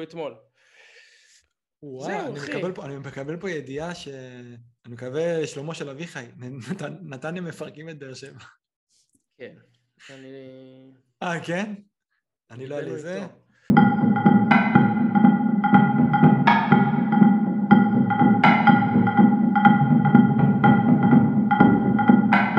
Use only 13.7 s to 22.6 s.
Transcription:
13.76 taiko low-mid, taiko high, high woodblock
13.91 taiko high
14.01 taiko low-mid, taiko high
14.16 taiko high, high woodblock
14.26 taiko low-mid, taiko high, high woodblock
14.41 taiko high
14.50 taiko rim, taiko high, high woodblock
14.66 taiko high
14.75 taiko low-mid, taiko high, high woodblock
14.90 taiko high
15.00 taiko high
15.15 taiko high, high woodblock
15.24 taiko high, high woodblock
15.40 taiko high
15.49 taiko high
15.63 taiko high, high woodblock
15.73 taiko mid, taiko high, high woodblock
15.89 taiko high
15.98 taiko mid, taiko high
16.13 high woodblock
16.23 taiko mid, taiko high, high woodblock
16.37 taiko high
16.47 taiko rim, taiko high, high woodblock
16.62 taiko high
16.72 taiko mid, taiko high, high woodblock
16.87 taiko high
16.97 taiko high
17.12 taiko high, high woodblock
17.21 taiko high, high woodblock
17.37 taiko high
17.46 taiko high
17.61 taiko high
17.70 taiko low-mid, taiko high, high woodblock
17.87 taiko high
17.94 taiko low-mid, taiko high
18.10 taiko high, high woodblock
18.19 taiko low-mid, taiko high, high woodblock
18.35 taiko high
18.44 taiko rim, taiko high, high woodblock
18.60 taiko high
18.67 taiko low-mid, taiko high, high woodblock
18.83 taiko low-mid, taiko high
18.94 taiko low-mid, taiko high
19.07 high woodblock
19.17 taiko high, high woodblock
19.34 taiko high
19.42 taiko high
19.56 taiko high, high woodblock
19.65 taiko low-mid, taiko mid, taiko high, high woodblock
19.81 taiko low-mid, taiko mid, taiko high
19.90 taiko low-mid, taiko mid, taiko high
20.05 taiko low-mid, taiko mid, taiko high, high woodblock
20.15 taiko low-mid, taiko mid, taiko high, high woodblock
20.30 taiko low-mid, taiko mid, taiko high
20.38 taiko low-mid, taiko mid, taiko high, high woodblock
20.54 taiko high
20.63 taiko low-mid, taiko mid, taiko high, high woodblock
20.79 taiko high
20.88 taiko low-mid, taiko mid, taiko high
21.01 taiko low-mid, taiko mid, taiko high, high woodblock
21.11 taiko low-mid, taiko mid, taiko high, high woodblock
21.28 taiko high
21.37 taiko high
21.51 taiko high, high woodblock
21.59 taiko, taiko low-mid, taiko high, high woodblock
21.76 taiko high
21.84 taiko low-mid, taiko high
21.99 taiko high, high woodblock
22.08 taiko low-mid, taiko high, high woodblock
22.23 taiko high
22.32 taiko rim, taiko high, high woodblock
22.48 taiko high

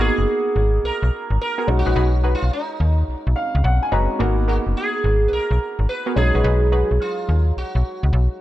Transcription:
Already playing: G#1 A#3 B3 D#4 F#4
0.00 B3 F#4 G#4 A#4
0.18 F#1
0.56 G#1
0.84 B1 A#4
1.03 B1
1.30 G#1
1.41 A#4
1.58 B3 F#4 G#4 A#4
1.67 B1 G#3 C#4 D#4 F#4
1.79 F#4
1.86 A#1 D#4 F#4 G#4 B4
1.96 B1 D#4 F#4 G#4 B4
2.24 D#4 F#4 G#4 B4
2.35 F4
2.43 B1
2.53 D#4
2.80 D#2
3.08 B1
3.27 B1
3.36 F5
3.55 C#2
3.64 B1 F#5
3.83 G#5
3.91 F#1 G#3 C#4 D#4 F#4 G#4 B4 A#5
4.19 G#1 A#3 B3 D#4 F#4 G#4 A#4
4.48 B3 F#4 G#4 A#4
4.67 F#1
4.77 G#4
5.04 G#1
5.28 B4
5.32 B1 A#4
5.51 B1
5.79 G#1
5.89 B4
6.06 B3 F#4 G#4 A#4
6.15 B1 F#3 G#3 C#4 D#4 G#4
6.34 A#1 D#4 F#4 G#4 B4
6.44 B1 D#4 F#4 G#4 B4
6.72 D#4 F#4 G#4 B4
6.91 B1
7.02 F4
7.29 D#2
7.57 B1 F#4
7.75 B1
8.03 C#2
8.13 B1

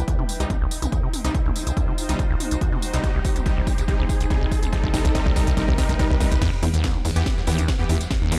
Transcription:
Already playing: D#4 C5 G5, riser
0.08 D#2, kick, closed hi-hat, tambourine
0.19 C3, mid tom
0.29 open hi-hat, tambourine
0.40 C2 C3 G3 D#4, closed hi-hat, tambourine
0.50 C2, kick, closed hi-hat, mid tom, tambourine
0.61 C2
0.71 open hi-hat, tambourine
0.82 C2, closed hi-hat, mid tom, tambourine
0.92 D#2, kick, closed hi-hat, tambourine
1.03 C3
1.13 open hi-hat, mid tom, tambourine
1.25 C2 C3 G3 D#4, closed hi-hat, tambourine
1.35 C2, kick, closed hi-hat, tambourine
1.46 C2, mid tom
1.56 open hi-hat, tambourine
1.67 C2, closed hi-hat, tambourine
1.77 D#2, kick, closed hi-hat, mid tom, tambourine
1.88 C3
1.98 open hi-hat, tambourine
2.09 C2 C3 G3 D#4, closed hi-hat, mid tom, tambourine
2.19 C2, kick, closed hi-hat, tambourine
2.30 C2
2.40 open hi-hat, mid tom, tambourine
2.51 C2, closed hi-hat, tambourine
2.61 D#2, kick, closed hi-hat, tambourine
2.72 C3, mid tom
2.82 open hi-hat, tambourine
2.93 C2 C3 G3 D#4, closed hi-hat, tambourine
3.04 C2 C3 G3 D#4, kick, closed hi-hat, mid tom, tambourine
3.15 C2
3.25 kick, open hi-hat, tambourine
3.36 C2, closed hi-hat, mid tom, tambourine
3.46 C2 C3 G3 D#4, kick, closed hi-hat, tambourine
3.57 C2
3.67 kick, open hi-hat, mid tom, tambourine
3.78 C2, closed hi-hat, tambourine
3.88 C2 C3 G3 D#4, kick, closed hi-hat, tambourine
3.99 C2, mid tom
4.09 kick, open hi-hat, tambourine
4.20 C2, closed hi-hat, tambourine
4.30 C2 C3 G3 D#4, kick, closed hi-hat, mid tom, tambourine
4.41 C2
4.51 kick, open hi-hat, tambourine
4.62 C2, closed hi-hat, mid tom, tambourine
4.72 C2 C3 G3 D#4, kick, closed hi-hat, tambourine
4.83 C2, kick
4.94 C2 C3 G3 D#4, kick, open hi-hat, mid tom, tambourine
5.05 C2, kick, closed hi-hat, tambourine
5.15 C2 C3 G3 D#4, kick, closed hi-hat, tambourine
5.26 C2, kick, mid tom
5.36 C2 C3 G3 D#4, kick, open hi-hat, tambourine
5.47 C2, kick, closed hi-hat, tambourine
5.57 C2 C3 G3 D#4, kick, closed hi-hat, mid tom, tambourine
5.68 C2, kick
5.78 C2 C3 G3 D#4, kick, open hi-hat, tambourine
5.89 C2, kick, closed hi-hat, mid tom, tambourine
5.99 C2 C3 G3 D#4, kick, closed hi-hat, tambourine
6.10 C2, kick
6.20 C2 C3 G3 D#4, kick, open hi-hat, mid tom, tambourine
6.31 C2, kick, closed hi-hat, tambourine
6.41 E2, kick, snare, closed hi-hat, crash, ride, tambourine, sub drop
6.53 ride
6.63 E2, open hi-hat, mid tom, ride, tambourine
6.73 D#2, snare, closed hi-hat, tambourine
6.84 kick, snare, closed hi-hat, ride, tambourine
6.95 F#2, mid tom
7.04 E2, open hi-hat, tambourine
7.16 E2 E3 B3 G4, closed hi-hat, tambourine
7.26 kick, snare, closed hi-hat, mid tom, ride, tambourine
7.36 E2, snare
7.47 D#2 E2 E3 B3 G4, open hi-hat, ride, tambourine
7.58 closed hi-hat, mid tom, tambourine
7.68 F#2, kick, snare, closed hi-hat, ride, tambourine
7.79 E2 E3 B3 G4
7.89 E2, open hi-hat, mid tom, ride, tambourine
8.01 snare, closed hi-hat, tambourine
8.11 E2, kick, snare, closed hi-hat, ride
8.22 D#2, mid tom
8.32 E2, open hi-hat, ride, tambourine

